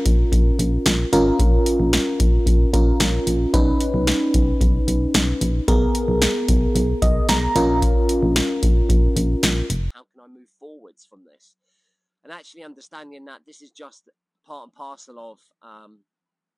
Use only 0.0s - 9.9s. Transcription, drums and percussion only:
0, 0, Header, 1, 2, 480
1, 0, Start_track
1, 0, Tempo, 535714
1, 1250, Time_signature, 4, 2, 24, 8
1, 8876, End_track
2, 0, Start_track
2, 0, Title_t, "Drums"
2, 50, Note_on_c, 9, 42, 71
2, 52, Note_on_c, 9, 36, 84
2, 140, Note_off_c, 9, 42, 0
2, 141, Note_off_c, 9, 36, 0
2, 289, Note_on_c, 9, 36, 82
2, 293, Note_on_c, 9, 42, 66
2, 378, Note_off_c, 9, 36, 0
2, 382, Note_off_c, 9, 42, 0
2, 532, Note_on_c, 9, 42, 69
2, 622, Note_off_c, 9, 42, 0
2, 768, Note_on_c, 9, 42, 73
2, 772, Note_on_c, 9, 38, 116
2, 858, Note_off_c, 9, 42, 0
2, 861, Note_off_c, 9, 38, 0
2, 1011, Note_on_c, 9, 42, 68
2, 1100, Note_off_c, 9, 42, 0
2, 1250, Note_on_c, 9, 36, 102
2, 1251, Note_on_c, 9, 42, 70
2, 1339, Note_off_c, 9, 36, 0
2, 1340, Note_off_c, 9, 42, 0
2, 1490, Note_on_c, 9, 42, 66
2, 1579, Note_off_c, 9, 42, 0
2, 1730, Note_on_c, 9, 42, 64
2, 1731, Note_on_c, 9, 38, 105
2, 1819, Note_off_c, 9, 42, 0
2, 1820, Note_off_c, 9, 38, 0
2, 1970, Note_on_c, 9, 42, 70
2, 1972, Note_on_c, 9, 36, 83
2, 2060, Note_off_c, 9, 42, 0
2, 2061, Note_off_c, 9, 36, 0
2, 2209, Note_on_c, 9, 36, 83
2, 2213, Note_on_c, 9, 42, 65
2, 2299, Note_off_c, 9, 36, 0
2, 2302, Note_off_c, 9, 42, 0
2, 2451, Note_on_c, 9, 36, 80
2, 2452, Note_on_c, 9, 42, 70
2, 2541, Note_off_c, 9, 36, 0
2, 2542, Note_off_c, 9, 42, 0
2, 2688, Note_on_c, 9, 42, 73
2, 2692, Note_on_c, 9, 38, 114
2, 2778, Note_off_c, 9, 42, 0
2, 2781, Note_off_c, 9, 38, 0
2, 2930, Note_on_c, 9, 42, 67
2, 3020, Note_off_c, 9, 42, 0
2, 3170, Note_on_c, 9, 36, 104
2, 3170, Note_on_c, 9, 42, 69
2, 3259, Note_off_c, 9, 36, 0
2, 3260, Note_off_c, 9, 42, 0
2, 3409, Note_on_c, 9, 42, 63
2, 3499, Note_off_c, 9, 42, 0
2, 3649, Note_on_c, 9, 42, 63
2, 3650, Note_on_c, 9, 38, 104
2, 3739, Note_off_c, 9, 42, 0
2, 3740, Note_off_c, 9, 38, 0
2, 3890, Note_on_c, 9, 42, 69
2, 3892, Note_on_c, 9, 36, 82
2, 3980, Note_off_c, 9, 42, 0
2, 3981, Note_off_c, 9, 36, 0
2, 4129, Note_on_c, 9, 36, 86
2, 4133, Note_on_c, 9, 42, 64
2, 4218, Note_off_c, 9, 36, 0
2, 4222, Note_off_c, 9, 42, 0
2, 4372, Note_on_c, 9, 42, 72
2, 4462, Note_off_c, 9, 42, 0
2, 4609, Note_on_c, 9, 42, 74
2, 4612, Note_on_c, 9, 38, 114
2, 4698, Note_off_c, 9, 42, 0
2, 4702, Note_off_c, 9, 38, 0
2, 4851, Note_on_c, 9, 42, 67
2, 4940, Note_off_c, 9, 42, 0
2, 5090, Note_on_c, 9, 36, 106
2, 5090, Note_on_c, 9, 42, 75
2, 5179, Note_off_c, 9, 36, 0
2, 5180, Note_off_c, 9, 42, 0
2, 5330, Note_on_c, 9, 42, 66
2, 5420, Note_off_c, 9, 42, 0
2, 5570, Note_on_c, 9, 42, 64
2, 5571, Note_on_c, 9, 38, 105
2, 5659, Note_off_c, 9, 42, 0
2, 5660, Note_off_c, 9, 38, 0
2, 5810, Note_on_c, 9, 42, 72
2, 5812, Note_on_c, 9, 36, 81
2, 5900, Note_off_c, 9, 42, 0
2, 5901, Note_off_c, 9, 36, 0
2, 6053, Note_on_c, 9, 42, 64
2, 6143, Note_off_c, 9, 42, 0
2, 6291, Note_on_c, 9, 36, 82
2, 6292, Note_on_c, 9, 42, 70
2, 6381, Note_off_c, 9, 36, 0
2, 6382, Note_off_c, 9, 42, 0
2, 6529, Note_on_c, 9, 42, 74
2, 6532, Note_on_c, 9, 38, 111
2, 6618, Note_off_c, 9, 42, 0
2, 6622, Note_off_c, 9, 38, 0
2, 6771, Note_on_c, 9, 42, 69
2, 6860, Note_off_c, 9, 42, 0
2, 7010, Note_on_c, 9, 36, 109
2, 7010, Note_on_c, 9, 42, 73
2, 7099, Note_off_c, 9, 36, 0
2, 7100, Note_off_c, 9, 42, 0
2, 7250, Note_on_c, 9, 42, 68
2, 7340, Note_off_c, 9, 42, 0
2, 7490, Note_on_c, 9, 42, 63
2, 7491, Note_on_c, 9, 38, 105
2, 7579, Note_off_c, 9, 42, 0
2, 7580, Note_off_c, 9, 38, 0
2, 7730, Note_on_c, 9, 42, 69
2, 7732, Note_on_c, 9, 36, 82
2, 7820, Note_off_c, 9, 42, 0
2, 7821, Note_off_c, 9, 36, 0
2, 7969, Note_on_c, 9, 36, 84
2, 7973, Note_on_c, 9, 42, 65
2, 8059, Note_off_c, 9, 36, 0
2, 8062, Note_off_c, 9, 42, 0
2, 8212, Note_on_c, 9, 42, 70
2, 8302, Note_off_c, 9, 42, 0
2, 8449, Note_on_c, 9, 42, 73
2, 8452, Note_on_c, 9, 38, 112
2, 8538, Note_off_c, 9, 42, 0
2, 8542, Note_off_c, 9, 38, 0
2, 8691, Note_on_c, 9, 42, 66
2, 8781, Note_off_c, 9, 42, 0
2, 8876, End_track
0, 0, End_of_file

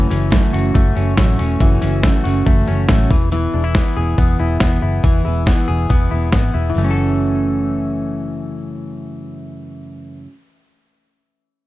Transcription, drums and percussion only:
0, 0, Header, 1, 2, 480
1, 0, Start_track
1, 0, Key_signature, 3, "minor"
1, 0, Tempo, 429799
1, 1792, Time_signature, 4, 2, 24, 8
1, 13024, End_track
2, 0, Start_track
2, 0, Title_t, "Drums"
2, 126, Note_on_c, 9, 46, 76
2, 238, Note_off_c, 9, 46, 0
2, 359, Note_on_c, 9, 36, 121
2, 360, Note_on_c, 9, 38, 114
2, 360, Note_on_c, 9, 42, 61
2, 471, Note_off_c, 9, 36, 0
2, 472, Note_off_c, 9, 38, 0
2, 472, Note_off_c, 9, 42, 0
2, 607, Note_on_c, 9, 46, 58
2, 718, Note_off_c, 9, 46, 0
2, 840, Note_on_c, 9, 36, 99
2, 842, Note_on_c, 9, 42, 69
2, 951, Note_off_c, 9, 36, 0
2, 954, Note_off_c, 9, 42, 0
2, 1080, Note_on_c, 9, 46, 50
2, 1192, Note_off_c, 9, 46, 0
2, 1312, Note_on_c, 9, 38, 102
2, 1317, Note_on_c, 9, 42, 65
2, 1318, Note_on_c, 9, 36, 96
2, 1424, Note_off_c, 9, 38, 0
2, 1429, Note_off_c, 9, 42, 0
2, 1430, Note_off_c, 9, 36, 0
2, 1555, Note_on_c, 9, 46, 62
2, 1667, Note_off_c, 9, 46, 0
2, 1791, Note_on_c, 9, 42, 75
2, 1792, Note_on_c, 9, 36, 109
2, 1902, Note_off_c, 9, 42, 0
2, 1904, Note_off_c, 9, 36, 0
2, 2033, Note_on_c, 9, 46, 73
2, 2144, Note_off_c, 9, 46, 0
2, 2272, Note_on_c, 9, 36, 111
2, 2272, Note_on_c, 9, 38, 108
2, 2272, Note_on_c, 9, 42, 66
2, 2384, Note_off_c, 9, 36, 0
2, 2384, Note_off_c, 9, 38, 0
2, 2384, Note_off_c, 9, 42, 0
2, 2517, Note_on_c, 9, 46, 59
2, 2629, Note_off_c, 9, 46, 0
2, 2753, Note_on_c, 9, 36, 99
2, 2753, Note_on_c, 9, 42, 58
2, 2865, Note_off_c, 9, 36, 0
2, 2865, Note_off_c, 9, 42, 0
2, 2989, Note_on_c, 9, 46, 50
2, 3100, Note_off_c, 9, 46, 0
2, 3223, Note_on_c, 9, 38, 95
2, 3228, Note_on_c, 9, 42, 68
2, 3232, Note_on_c, 9, 36, 104
2, 3335, Note_off_c, 9, 38, 0
2, 3339, Note_off_c, 9, 42, 0
2, 3344, Note_off_c, 9, 36, 0
2, 3467, Note_on_c, 9, 46, 63
2, 3469, Note_on_c, 9, 36, 85
2, 3579, Note_off_c, 9, 46, 0
2, 3580, Note_off_c, 9, 36, 0
2, 3709, Note_on_c, 9, 42, 69
2, 3820, Note_off_c, 9, 42, 0
2, 4186, Note_on_c, 9, 38, 105
2, 4186, Note_on_c, 9, 42, 58
2, 4188, Note_on_c, 9, 36, 104
2, 4298, Note_off_c, 9, 38, 0
2, 4298, Note_off_c, 9, 42, 0
2, 4300, Note_off_c, 9, 36, 0
2, 4670, Note_on_c, 9, 36, 93
2, 4672, Note_on_c, 9, 42, 63
2, 4781, Note_off_c, 9, 36, 0
2, 4783, Note_off_c, 9, 42, 0
2, 5141, Note_on_c, 9, 38, 95
2, 5146, Note_on_c, 9, 42, 57
2, 5150, Note_on_c, 9, 36, 99
2, 5253, Note_off_c, 9, 38, 0
2, 5258, Note_off_c, 9, 42, 0
2, 5262, Note_off_c, 9, 36, 0
2, 5627, Note_on_c, 9, 36, 106
2, 5627, Note_on_c, 9, 42, 71
2, 5739, Note_off_c, 9, 36, 0
2, 5739, Note_off_c, 9, 42, 0
2, 6107, Note_on_c, 9, 36, 107
2, 6108, Note_on_c, 9, 38, 99
2, 6108, Note_on_c, 9, 42, 62
2, 6219, Note_off_c, 9, 36, 0
2, 6220, Note_off_c, 9, 38, 0
2, 6220, Note_off_c, 9, 42, 0
2, 6591, Note_on_c, 9, 36, 88
2, 6591, Note_on_c, 9, 42, 61
2, 6703, Note_off_c, 9, 36, 0
2, 6703, Note_off_c, 9, 42, 0
2, 7064, Note_on_c, 9, 38, 85
2, 7069, Note_on_c, 9, 42, 61
2, 7073, Note_on_c, 9, 36, 100
2, 7175, Note_off_c, 9, 38, 0
2, 7180, Note_off_c, 9, 42, 0
2, 7185, Note_off_c, 9, 36, 0
2, 13024, End_track
0, 0, End_of_file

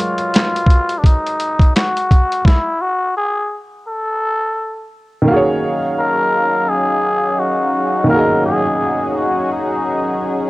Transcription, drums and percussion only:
0, 0, Header, 1, 2, 480
1, 0, Start_track
1, 0, Key_signature, -6, "minor"
1, 0, Tempo, 705882
1, 1665, Time_signature, 4, 2, 24, 8
1, 7139, End_track
2, 0, Start_track
2, 0, Title_t, "Drums"
2, 0, Note_on_c, 9, 42, 65
2, 67, Note_off_c, 9, 42, 0
2, 123, Note_on_c, 9, 42, 41
2, 191, Note_off_c, 9, 42, 0
2, 232, Note_on_c, 9, 42, 80
2, 246, Note_on_c, 9, 38, 110
2, 249, Note_on_c, 9, 39, 90
2, 300, Note_off_c, 9, 42, 0
2, 314, Note_off_c, 9, 38, 0
2, 317, Note_off_c, 9, 39, 0
2, 382, Note_on_c, 9, 42, 47
2, 450, Note_off_c, 9, 42, 0
2, 452, Note_on_c, 9, 36, 94
2, 478, Note_on_c, 9, 42, 61
2, 520, Note_off_c, 9, 36, 0
2, 546, Note_off_c, 9, 42, 0
2, 606, Note_on_c, 9, 42, 46
2, 674, Note_off_c, 9, 42, 0
2, 705, Note_on_c, 9, 36, 77
2, 719, Note_on_c, 9, 42, 74
2, 773, Note_off_c, 9, 36, 0
2, 787, Note_off_c, 9, 42, 0
2, 861, Note_on_c, 9, 42, 40
2, 929, Note_off_c, 9, 42, 0
2, 951, Note_on_c, 9, 42, 59
2, 1019, Note_off_c, 9, 42, 0
2, 1085, Note_on_c, 9, 36, 88
2, 1099, Note_on_c, 9, 42, 42
2, 1153, Note_off_c, 9, 36, 0
2, 1167, Note_off_c, 9, 42, 0
2, 1196, Note_on_c, 9, 42, 61
2, 1201, Note_on_c, 9, 38, 87
2, 1204, Note_on_c, 9, 39, 72
2, 1264, Note_off_c, 9, 42, 0
2, 1269, Note_off_c, 9, 38, 0
2, 1272, Note_off_c, 9, 39, 0
2, 1339, Note_on_c, 9, 42, 46
2, 1407, Note_off_c, 9, 42, 0
2, 1435, Note_on_c, 9, 36, 81
2, 1439, Note_on_c, 9, 42, 51
2, 1503, Note_off_c, 9, 36, 0
2, 1507, Note_off_c, 9, 42, 0
2, 1578, Note_on_c, 9, 42, 42
2, 1646, Note_off_c, 9, 42, 0
2, 1667, Note_on_c, 9, 36, 99
2, 1685, Note_on_c, 9, 38, 75
2, 1735, Note_off_c, 9, 36, 0
2, 1753, Note_off_c, 9, 38, 0
2, 7139, End_track
0, 0, End_of_file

